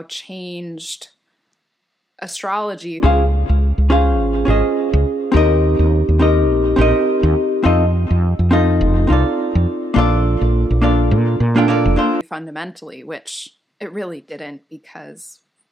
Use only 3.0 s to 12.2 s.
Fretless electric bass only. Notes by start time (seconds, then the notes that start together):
3.04 C#2
3.49 C#2
3.78 C#2
4.19 G#1
4.48 G#1
4.93 C#2
5.34 D#2
5.79 D#2
6.09 D#2
6.50 A#1
6.78 A#1
7.23 D#2
7.65 F2
8.11 F2
8.39 F2
8.81 F1
9.10 C2
9.55 F2
9.96 A#1
10.41 A#1
10.70 A#1
11.11 A#2
11.40 A#2
11.85 F1